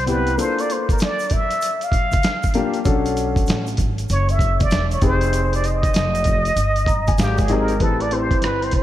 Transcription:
0.00 0.35 C2 medium
0.00 0.11 C5 loud
0.06 0.29 B3 medium
0.06 0.30 C4 medium
0.06 0.30 E4 medium
0.06 0.30 G4 medium
0.06 0.42 B4 loud
0.06 closed hi-hat medium
0.06 low conga medium
0.06 shaker soft
0.27 closed hi-hat medium
0.27 shaker soft
0.38 1.18 A#3 medium
0.38 1.18 D4 medium
0.38 1.18 F4 medium
0.38 1.18 A4 medium
0.38 0.62 C5 medium
0.38 closed hi-hat medium
0.38 shaker medium
0.59 0.73 D5 loud
0.59 closed hi-hat medium
0.59 shaker soft
0.70 0.90 C5 medium
0.70 closed hi-hat medium
0.70 shaker soft
0.89 1.01 A#4 medium
0.89 kick medium
0.89 closed hi-hat soft
0.89 shaker soft
0.98 snare loud
0.98 closed hi-hat medium
0.98 shaker medium
1.03 1.34 D5 medium
1.19 closed hi-hat soft
1.19 shaker soft
1.30 1.85 E5 loud
1.30 kick medium
1.30 closed hi-hat medium
1.30 low conga medium
1.30 shaker soft
1.51 closed hi-hat medium
1.51 shaker soft
1.61 closed hi-hat loud
1.61 shaker medium
1.81 2.75 F5 loud
1.81 closed hi-hat soft
1.81 shaker soft
1.92 kick medium
1.92 closed hi-hat medium
1.92 low conga medium
1.92 shaker soft
2.12 kick medium
2.12 closed hi-hat medium
2.12 high conga medium
2.12 shaker soft
2.23 snare loud
2.23 closed hi-hat medium
2.23 shaker medium
2.43 kick medium
2.43 closed hi-hat soft
2.43 shaker soft
2.54 2.77 A#3 medium
2.54 2.77 D4 medium
2.54 2.77 F4 medium
2.54 2.78 G4 loud
2.54 closed hi-hat medium
2.54 low conga medium
2.54 shaker soft
2.74 closed hi-hat medium
2.74 shaker soft
2.85 3.44 B1 loud
2.85 3.65 C#4 medium
2.85 3.65 D4 medium
2.85 3.65 F#4 medium
2.85 3.65 A4 medium
2.85 kick loud
2.85 closed hi-hat medium
2.85 shaker medium
3.06 closed hi-hat medium
3.06 shaker soft
3.17 closed hi-hat medium
3.17 shaker medium
3.36 kick medium
3.36 closed hi-hat soft
3.36 shaker soft
3.46 3.77 A1 medium
3.46 snare loud
3.46 closed hi-hat medium
3.46 shaker medium
3.67 closed hi-hat soft
3.67 shaker soft
3.77 4.08 G#1 medium
3.77 kick medium
3.77 closed hi-hat medium
3.77 low conga medium
3.77 shaker soft
3.98 closed hi-hat medium
3.98 shaker soft
4.09 4.68 F#1 loud
4.09 4.32 C#5 medium
4.09 closed hi-hat medium
4.09 shaker medium
4.29 4.64 E5 loud
4.29 closed hi-hat soft
4.29 shaker soft
4.39 kick medium
4.39 closed hi-hat medium
4.39 low conga medium
4.39 shaker soft
4.60 4.92 D5 loud
4.60 kick loud
4.60 closed hi-hat medium
4.60 high conga medium
4.60 shaker soft
4.71 5.01 E1 medium
4.71 snare loud
4.71 closed hi-hat medium
4.71 shaker medium
4.91 5.02 C#5 medium
4.91 closed hi-hat soft
4.91 shaker soft
5.01 5.91 F1 medium
5.01 6.03 C4 medium
5.01 6.03 D#4 medium
5.01 6.03 G4 medium
5.01 6.03 G#4 medium
5.01 5.50 C5 loud
5.01 kick loud
5.01 closed hi-hat medium
5.01 low conga medium
5.01 shaker soft
5.21 closed hi-hat medium
5.21 shaker soft
5.33 closed hi-hat medium
5.33 shaker medium
5.53 5.67 D5 loud
5.53 closed hi-hat medium
5.53 shaker soft
5.64 7.20 D#5 loud
5.64 closed hi-hat medium
5.64 shaker medium
5.83 kick medium
5.83 closed hi-hat soft
5.83 shaker soft
5.94 6.53 F1 medium
5.94 snare loud
5.94 closed hi-hat medium
5.94 shaker medium
6.15 closed hi-hat soft
6.15 shaker medium
6.24 kick medium
6.24 closed hi-hat medium
6.24 low conga medium
6.24 shaker soft
6.45 closed hi-hat medium
6.45 shaker soft
6.56 7.15 G1 loud
6.56 closed hi-hat loud
6.56 shaker medium
6.76 closed hi-hat soft
6.76 shaker soft
6.86 7.06 A#5 medium
6.86 kick medium
6.86 closed hi-hat medium
6.86 low conga medium
6.86 shaker soft
7.07 7.18 G#5 medium
7.07 kick medium
7.07 closed hi-hat medium
7.07 high conga medium
7.07 shaker soft
7.18 7.77 G#1 loud
7.18 7.42 G4 medium
7.18 7.47 F5 medium
7.18 snare loud
7.18 closed hi-hat medium
7.18 shaker medium
7.38 7.53 G#4 medium
7.38 kick loud
7.38 closed hi-hat soft
7.38 shaker medium
7.48 7.72 C4 medium
7.48 7.72 D#4 medium
7.48 7.72 G4 medium
7.48 7.72 G#4 loud
7.48 7.84 A#4 loud
7.48 7.78 D#5 medium
7.48 closed hi-hat medium
7.48 low conga medium
7.48 shaker soft
7.68 closed hi-hat medium
7.68 shaker soft
7.80 8.29 A1 loud
7.80 8.03 C4 medium
7.80 8.03 E4 medium
7.80 8.03 G4 medium
7.80 8.03 A4 medium
7.80 8.03 B4 medium
7.80 kick medium
7.80 closed hi-hat medium
8.00 8.14 D5 loud
8.00 closed hi-hat medium
8.11 8.82 C4 medium
8.11 8.82 E4 medium
8.11 8.82 G4 medium
8.11 8.20 B4 medium
8.11 8.43 C5 medium
8.11 closed hi-hat medium
8.19 8.82 C5 medium
8.31 muted upright bass stroke soft
8.31 kick medium
8.31 closed hi-hat soft
8.42 8.71 G1 medium
8.42 8.65 B4 medium
8.42 cross-stick loud
8.42 closed hi-hat medium
8.62 8.74 C5 medium
8.62 closed hi-hat soft
8.71 8.82 B1 medium
8.71 8.82 C5 medium
8.71 kick medium
8.71 closed hi-hat medium

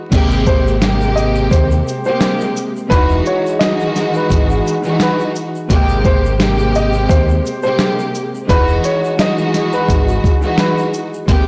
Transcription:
0.11 1.48 G#1 loud
0.11 0.76 C3 loud
0.11 2.88 G#3 medium
0.11 0.77 G#3 loud
0.11 0.77 A#3 loud
0.11 2.88 C4 medium
0.11 2.88 G4 loud
0.11 0.78 G4 loud
0.11 kick loud
0.11 closed hi-hat loud
0.11 crash loud
0.11 shaker medium
0.31 shaker soft
0.47 0.78 C5 medium
0.47 kick medium
0.47 shaker medium
0.67 shaker medium
0.80 1.94 C3 loud
0.80 1.94 G#3 medium
0.80 1.95 A#3 loud
0.80 1.95 G4 loud
0.80 snare loud
0.80 closed hi-hat medium
0.80 shaker medium
1.01 shaker medium
1.16 1.34 D#5 medium
1.16 shaker medium
1.35 shaker medium
1.51 1.80 D#2 loud
1.51 2.02 C5 medium
1.51 kick loud
1.51 closed hi-hat medium
1.51 shaker medium
1.71 shaker medium
1.87 shaker soft
1.87 shaker medium
2.04 2.69 C3 loud
2.04 2.70 G#3 medium
2.04 2.70 A#3 medium
2.04 2.70 G4 loud
2.04 2.37 C5 medium
2.04 shaker soft
2.21 snare loud
2.21 closed hi-hat medium
2.21 shaker medium
2.41 shaker soft
2.56 shaker medium
2.76 shaker soft
2.90 3.20 E1 loud
2.90 3.55 E3 loud
2.90 5.67 E3 medium
2.90 3.56 G#3 medium
2.90 5.67 D#4 medium
2.90 3.56 D#4 loud
2.90 5.67 F#4 medium
2.90 3.56 F#4 loud
2.90 5.67 G#4 medium
2.90 3.22 B4 loud
2.90 kick loud
2.90 closed hi-hat loud
2.90 shaker medium
3.10 shaker soft
3.26 3.58 C#5 medium
3.26 shaker medium
3.46 shaker medium
3.59 4.74 E3 loud
3.59 4.74 G#3 loud
3.59 4.74 D#4 loud
3.59 4.75 F#4 loud
3.59 4.11 D#5 medium
3.59 snare loud
3.59 closed hi-hat medium
3.59 shaker medium
3.80 shaker medium
3.96 snare soft
3.96 shaker medium
4.14 4.97 B4 medium
4.14 shaker medium
4.30 4.59 G#1 loud
4.30 kick loud
4.30 closed hi-hat medium
4.30 shaker medium
4.50 shaker medium
4.66 shaker soft
4.83 5.48 E3 loud
4.83 5.48 G#3 medium
4.83 5.49 D#4 medium
4.83 5.49 F#4 loud
4.83 shaker soft
5.00 5.33 B4 medium
5.00 snare loud
5.00 closed hi-hat medium
5.00 shaker medium
5.20 shaker medium
5.35 shaker medium
5.55 shaker soft
5.69 7.06 G#1 loud
5.69 6.34 C3 loud
5.69 8.46 G#3 medium
5.69 6.35 G#3 loud
5.69 6.35 A#3 loud
5.69 8.46 C4 medium
5.69 8.46 G4 medium
5.69 6.36 G4 loud
5.69 kick loud
5.69 closed hi-hat loud
5.69 shaker medium
5.89 shaker soft
6.05 6.37 C5 medium
6.05 kick loud
6.05 shaker medium
6.25 shaker medium
6.38 7.52 C3 loud
6.38 7.52 G#3 medium
6.38 7.53 A#3 loud
6.38 7.53 G4 loud
6.38 snare loud
6.38 closed hi-hat medium
6.38 shaker medium
6.59 shaker medium
6.75 6.93 D#5 medium
6.75 shaker medium
6.93 shaker medium
7.09 7.38 D#2 loud
7.09 7.61 C5 medium
7.09 kick loud
7.09 closed hi-hat medium
7.09 shaker medium
7.29 shaker medium
7.45 shaker soft
7.45 shaker medium
7.63 8.27 C3 loud
7.63 8.28 G#3 medium
7.63 8.28 A#3 medium
7.63 8.28 G4 loud
7.63 7.95 C5 medium
7.63 shaker soft
7.79 snare loud
7.79 closed hi-hat medium
7.79 shaker medium
7.99 shaker medium
8.15 shaker medium
8.35 shaker medium
8.48 8.78 E1 loud
8.48 9.13 E3 loud
8.48 11.26 E3 medium
8.48 9.14 G#3 medium
8.48 9.14 D#4 medium
8.48 11.26 D#4 medium
8.48 11.26 F#4 medium
8.48 9.14 F#4 loud
8.48 11.26 G#4 medium
8.48 8.81 B4 loud
8.48 kick loud
8.48 closed hi-hat loud
8.48 shaker medium
8.68 shaker soft
8.84 9.16 C#5 medium
8.84 closed hi-hat soft
8.84 shaker medium
9.04 shaker medium
9.18 10.32 E3 loud
9.18 10.32 G#3 loud
9.18 10.33 D#4 medium
9.18 10.33 F#4 loud
9.18 9.71 D#5 medium
9.18 snare loud
9.18 closed hi-hat medium
9.18 shaker medium
9.38 shaker medium
9.54 snare soft
9.54 closed hi-hat medium
9.54 shaker medium
9.73 10.55 B4 medium
9.73 shaker medium
9.89 10.17 G#1 loud
9.89 kick loud
9.89 closed hi-hat medium
9.89 shaker medium
10.08 shaker medium
10.24 kick loud
10.24 shaker soft
10.24 shaker medium
10.42 11.06 E3 loud
10.42 11.06 G#3 medium
10.42 11.07 D#4 loud
10.42 11.07 F#4 loud
10.42 shaker soft
10.58 10.90 B4 medium
10.58 snare loud
10.58 closed hi-hat medium
10.58 shaker medium
10.78 shaker soft
10.94 shaker medium
11.14 shaker medium
11.27 11.48 G#1 loud
11.27 11.48 C3 loud
11.27 11.48 G#3 loud
11.27 11.48 G#3 medium
11.27 11.48 A#3 loud
11.27 11.48 C4 medium
11.27 11.48 G4 loud
11.27 kick loud
11.27 closed hi-hat loud
11.27 shaker medium

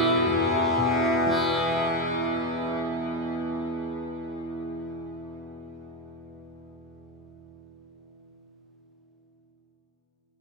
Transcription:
0.00 0.26 E2 medium
0.00 0.77 B2 medium
0.00 1.26 E3 medium
0.00 0.16 E4 medium
0.27 7.42 E2 medium
0.77 7.92 B2 medium
1.26 8.41 E3 medium

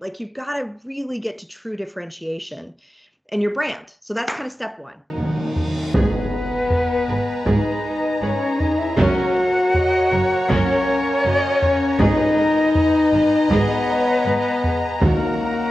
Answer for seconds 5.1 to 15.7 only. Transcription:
5.10 5.57 A#3 medium
5.10 5.58 C#4 medium
5.10 5.70 D#4 medium
5.10 5.58 F#4 medium
5.10 5.57 A#4 medium
5.10 5.71 A#4 medium
5.10 5.61 C#5 medium
5.10 5.62 F#5 medium
5.10 5.74 F#5 medium
5.10 reverse cymbal medium
5.14 5.25 D#2 soft
5.14 5.21 D#3 medium
5.14 5.26 A#3 soft
5.22 5.28 D#3 medium
5.29 5.36 D#3 medium
5.37 5.42 D#3 medium
5.44 5.51 D#3 medium
5.52 5.59 D#3 medium
5.56 taiko low medium
5.61 5.66 D#3 medium
5.68 5.74 D#3 medium
5.76 5.82 D#3 medium
5.83 5.90 D#3 loud
5.94 6.02 G#1 medium
5.94 7.05 G#2 loud
5.94 6.03 G#2 medium
5.94 8.93 B3 medium
5.94 7.43 B3 loud
5.94 6.30 G#4 medium
5.94 8.93 B4 medium
5.94 7.47 B4 loud
5.94 8.18 B4 medium
5.94 8.93 D#5 medium
5.94 8.93 G#5 loud
5.94 11.95 A#5 medium
5.94 11.95 A#5 loud
5.94 taiko loud
5.94 impact medium
6.70 taiko low medium
7.09 7.18 G#1 medium
7.09 7.17 G#2 medium
7.09 7.17 G#4 medium
7.09 7.17 B4 medium
7.46 7.55 G#1 medium
7.46 7.54 G#2 medium
7.46 8.20 D#4 loud
7.46 7.81 G#4 medium
7.46 8.24 D#5 loud
7.46 taiko medium
8.21 8.30 G#1 medium
8.21 8.30 G#2 medium
8.21 8.60 C#4 loud
8.21 8.29 G#4 medium
8.21 8.96 G#4 medium
8.21 8.29 B4 medium
8.21 8.62 C#5 loud
8.59 8.78 D#4 loud
8.59 8.80 D#5 medium
8.59 taiko low medium
8.78 8.97 E4 loud
8.78 8.97 E5 medium
8.97 9.06 F#1 loud
8.97 9.05 F#2 loud
8.97 11.99 A#3 loud
8.97 9.32 C#4 loud
8.97 10.46 F#4 loud
8.97 9.32 A#4 medium
8.97 9.73 A#4 medium
8.97 11.99 C#5 medium
8.97 11.99 C#5 loud
8.97 11.99 F#5 loud
8.97 10.51 F#5 loud
8.97 taiko loud
9.74 10.11 D#5 loud
9.74 taiko low medium
10.11 10.20 F#1 medium
10.11 10.19 F#2 medium
10.11 10.20 A#4 medium
10.11 10.49 C#5 medium
10.49 10.58 F#1 loud
10.49 10.57 F#2 loud
10.49 12.00 C#4 loud
10.49 10.85 C#4 loud
10.49 11.24 A#4 loud
10.49 10.85 A#4 medium
10.49 12.01 C#5 loud
10.49 taiko medium
11.24 11.33 F#1 medium
11.24 11.32 F#2 medium
11.24 11.33 F#4 medium
11.24 11.33 A#4 medium
11.24 11.62 D#5 loud
11.62 11.99 C#5 medium
11.62 taiko low medium
11.99 12.09 G#1 loud
11.99 12.07 G#2 loud
11.99 13.08 G#2 loud
11.99 15.01 B3 loud
11.99 13.50 D#4 loud
11.99 12.35 G#4 loud
11.99 12.37 B4 loud
11.99 15.71 D#5 loud
11.99 13.22 D#5 loud
11.99 15.02 D#5 loud
11.99 15.01 G#5 loud
11.99 15.71 A#5 loud
11.99 15.71 A#5 medium
11.99 taiko loud
12.38 12.75 A#4 loud
12.75 13.49 B4 loud
12.75 taiko low medium
13.12 13.21 G#1 medium
13.12 13.20 G#2 medium
13.12 13.21 G#4 medium
13.12 13.21 B4 medium
13.50 13.59 G#1 loud
13.50 13.59 G#2 loud
13.50 14.85 B3 loud
13.50 13.85 G#4 loud
13.50 14.98 B4 loud
13.50 13.88 D#5 medium
13.50 taiko medium
13.89 14.26 C#5 medium
14.25 14.34 G#1 medium
14.25 14.33 G#2 medium
14.25 14.34 G#4 medium
14.25 14.64 B4 medium
14.25 14.34 B4 medium
14.64 15.01 G#4 medium
14.64 taiko low medium
15.01 15.09 D#2 medium
15.01 15.10 D#2 medium
15.01 15.71 D#3 loud
15.01 15.71 A#3 loud
15.01 15.71 C#4 loud
15.01 15.37 F#4 medium
15.01 15.71 F#4 medium
15.01 15.71 A#4 loud
15.01 15.37 A#4 medium
15.01 15.71 F#5 medium
15.01 15.71 F#5 loud
15.01 taiko loud

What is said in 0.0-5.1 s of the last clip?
Like you've got to really get to true differentiation and your brand. So that's kind of step one.